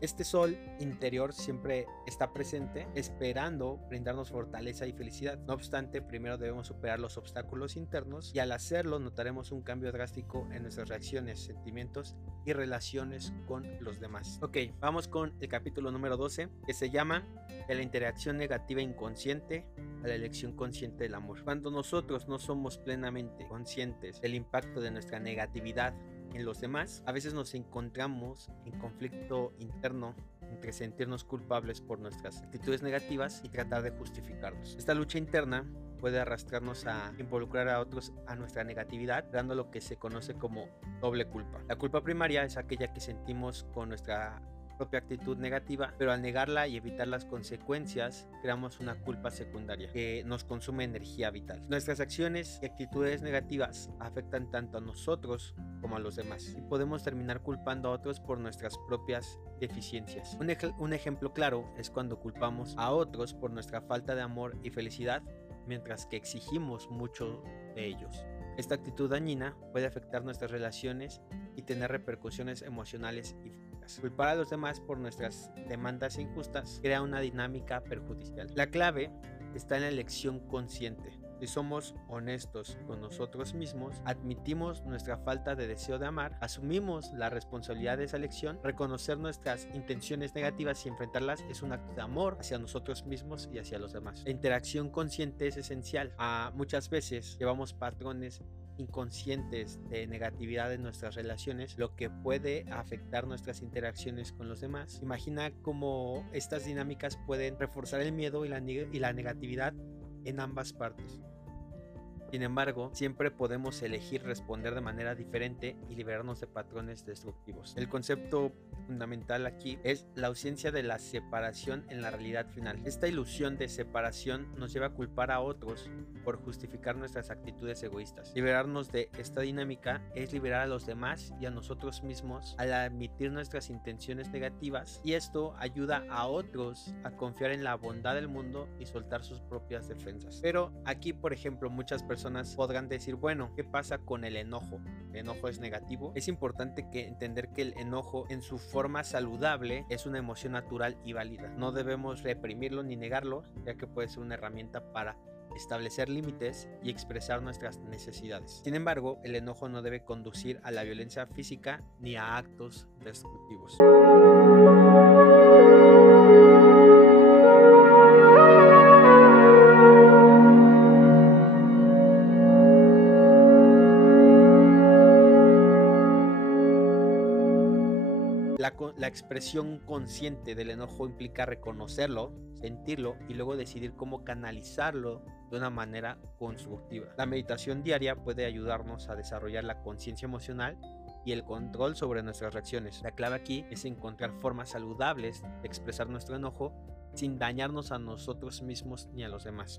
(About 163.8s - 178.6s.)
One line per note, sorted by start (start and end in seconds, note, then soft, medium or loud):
163.80 167.43 F#3 medium
163.80 167.43 B3 medium
163.80 171.12 C#4 medium
163.80 164.66 G#4 loud
163.80 165.00 A#4 medium
163.80 171.12 C#5 medium
164.66 165.60 C#5 loud
164.73 168.91 G#4 medium
165.58 166.29 A#4 loud
166.28 167.20 G#4 medium
167.43 171.12 D#3 medium
167.43 168.37 A#4 loud
167.61 171.12 F#4 medium
167.65 177.58 A#3 medium
168.35 168.60 D#5 loud
168.58 169.04 C#5 loud
169.04 169.29 B4 loud
169.27 170.89 A#4 loud
171.12 177.58 F3 medium
171.27 177.58 C#5 medium
171.77 177.58 C#4 medium
172.01 177.58 G#4 medium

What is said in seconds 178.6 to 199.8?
La, expresión consciente del enojo implica reconocerlo, sentirlo y luego decidir cómo canalizarlo de una manera constructiva. La meditación diaria puede ayudarnos a desarrollar la conciencia emocional y el control sobre nuestras reacciones. La clave aquí es encontrar formas saludables de expresar nuestro enojo sin dañarnos a nosotros mismos ni a los demás.